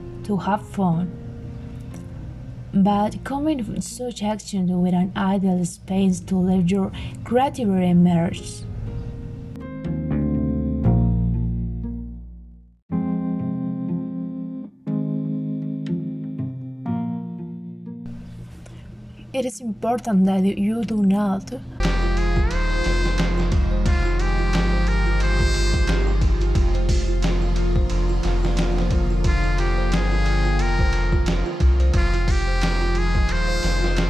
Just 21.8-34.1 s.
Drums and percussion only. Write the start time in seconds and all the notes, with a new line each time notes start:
21.83 snare, ride
22.17 ride
22.37 kick
22.51 ride
22.84 snare, ride
23.05 snare
23.18 snare, ride
23.40 snare
23.52 kick, ride
23.86 kick, ride
24.19 ride
24.53 snare, ride
24.87 ride
25.20 ride
25.40 kick
25.54 ride
25.74 kick
25.87 snare, ride
26.21 kick, ride
26.41 ride
26.55 kick, ride
26.75 ride
26.89 kick, open hi-hat
27.22 snare, ride
27.56 ride
27.76 kick
27.90 ride
28.23 snare, ride
28.45 snare
28.57 snare, ride
28.78 snare
28.91 kick, ride
29.24 kick, ride
29.58 ride
29.92 snare, ride
30.26 ride
30.59 ride
30.79 kick
30.93 ride
31.12 kick
31.26 snare, ride
31.60 kick, ride
31.80 ride
31.94 kick, ride
32.14 ride
32.28 kick, open hi-hat
32.61 snare, ride
32.95 ride
33.15 kick
33.29 ride
33.63 snare, ride
33.84 snare
33.97 snare, ride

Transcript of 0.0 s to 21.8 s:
to have fun. But combine such actions with an ideal space to let your creativity emerge. It is important that you do not